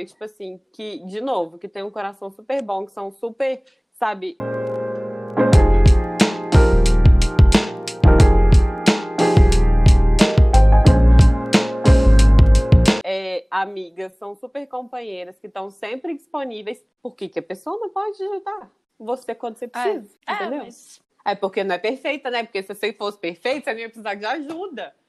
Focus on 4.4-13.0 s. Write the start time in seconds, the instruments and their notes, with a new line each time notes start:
Already playing: upright piano A#2 G#3 C#4 G4 C5
5.37 upright piano A#2 G#3 C#4 C5
5.52 sub bass F1, upright piano F3 D#4 G4 G#4, kick, closed hi-hat
5.86 kick, closed hi-hat
6.20 snare, closed hi-hat
6.52 upright piano F3 D#4 G4 A#4, kick, open hi-hat
6.72 sub bass D#1
6.86 closed hi-hat
7.06 kick
7.22 closed hi-hat
7.39 sub bass F1, kick
7.52 snare, closed hi-hat
7.88 closed hi-hat
8.04 sub bass D#1, upright piano F3 D#4 G4 A#4, kick
8.18 sub bass F1, upright piano F3 D#4 G4 G#4, kick, closed hi-hat
8.52 kick, closed hi-hat
8.86 snare, closed hi-hat
9.18 upright piano F3 D#4 G4 G#4, open hi-hat
9.37 sub bass D#1, kick
9.52 closed hi-hat
9.86 kick, closed hi-hat
10.19 upright piano A#4 D#5, snare, closed hi-hat
10.38 kick
10.53 sub bass G#1, upright piano C5 G5, closed hi-hat
10.72 upright piano D#5 G#5
10.85 sub bass A#1, upright piano A#2 G#3 C#4 C5, kick, closed hi-hat
11.19 kick, closed hi-hat
11.53 snare, closed hi-hat
11.84 upright piano A#2 G#3 C#4 C5, kick, open hi-hat
12.05 sub bass G#1
12.19 closed hi-hat
12.39 kick
12.55 closed hi-hat
12.72 sub bass A#1, kick
12.86 snare, closed hi-hat